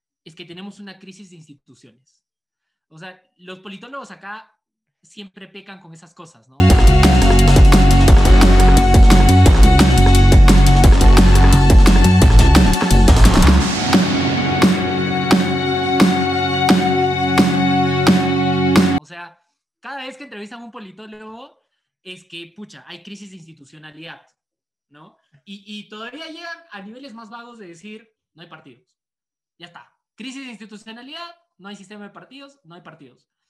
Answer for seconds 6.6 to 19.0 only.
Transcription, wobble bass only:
6.87 C#2
7.22 F#1
8.77 F#1
9.29 F#2
9.63 C#2
9.98 F#1
11.53 F#1
12.05 F#2
12.39 C#2
12.91 F#1

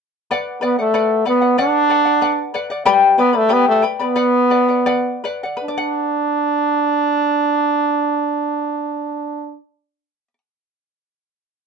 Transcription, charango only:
0.31 B4 D5 F#5
0.61 B4 D5 F#5
0.79 D5 F#5
0.94 B4 D5 F#5
1.25 B4 D5 F#5
1.41 D5 F#5
1.58 B4 D5 F#5
1.89 B4 D5 F#5
2.05 D5 F#5
2.21 B4 D5 F#5
2.54 B4 D5 F#5
2.70 D5 F#5
2.85 G4 B4 D5 G5 B5
3.18 B4 D5 G5 B5
3.33 B4 D5 B5
3.49 G4 B4 D5 G5 B5
3.82 B4 D5 G5 B5
4.00 B4 D5 B5
4.16 B4 D5 F#5
4.50 B4 D5 F#5
4.68 D5 F#5
4.86 B4 D5 F#5
5.24 B4 D5 F#5
5.43 D5 F#5
5.57 B4
5.68 D5
5.78 F#5

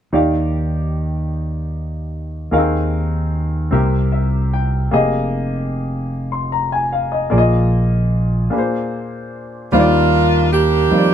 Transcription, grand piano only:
0.13 D#3 D#4 G4 D5 F5
2.51 D#3 A#3 G#4 A#4 F5
2.58 C4
3.71 C3 C4 G4 A#4 E5
4.12 E5
4.53 G5
4.91 A#3 G4 G#4 D#5
6.32 C6
6.52 A#5
6.72 G#5
6.93 F5
7.12 D#5
7.30 A#2 A#3 F4 G#4 D5
7.38 D#5
8.50 A#2 A#3 D4 G#4 B4
8.58 C5
9.72 D#3 G3 D4 F4 C5
9.80 D5
10.90 D#3 G3 F4 C5
10.98 D5

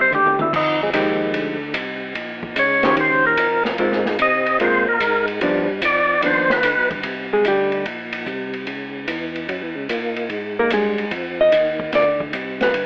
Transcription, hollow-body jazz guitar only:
0.93 F3 G#3 D#4 G4
2.84 D#3 C#4 G4 C5
3.79 G#3 C4 F4 A#4
4.60 G#3 C4 F4 A#4
5.41 F3 B3 D4
6.23 F3 B3 D4
7.33 G#3 G#4
7.48 G3 G4
10.59 A#3 A#4
10.73 G#3 G#4
11.41 D#5
11.95 D5
12.63 B4

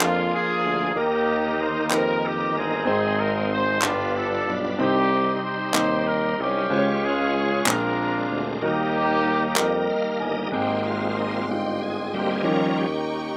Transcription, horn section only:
0.04 F4
0.35 F4 G#4
0.99 A#3 D#4 G4
1.62 C5
1.95 A#4
2.26 G4
2.58 C4 D#4 G#4
3.20 A#4
3.53 C5
3.86 B3 D4 F4
4.17 A4
4.81 C4 D#4 G4
5.44 D#4 G4 C5
6.08 A#4
6.42 C#4 G4
7.05 C#4 F4 G#4
7.70 D4 F4 A#4
8.64 A#3 D#4 G4

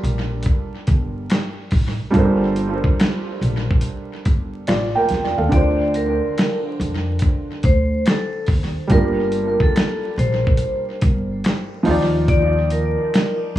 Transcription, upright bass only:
0.03 A#1
0.88 G1
1.72 A1
2.14 G1
3.41 A#1
4.26 G1
4.68 A1
5.10 E2
5.38 D#2
5.53 D2
6.80 F2
7.64 D2
8.48 D#2
8.90 G1
10.18 A#1
11.03 G1
11.87 D#2

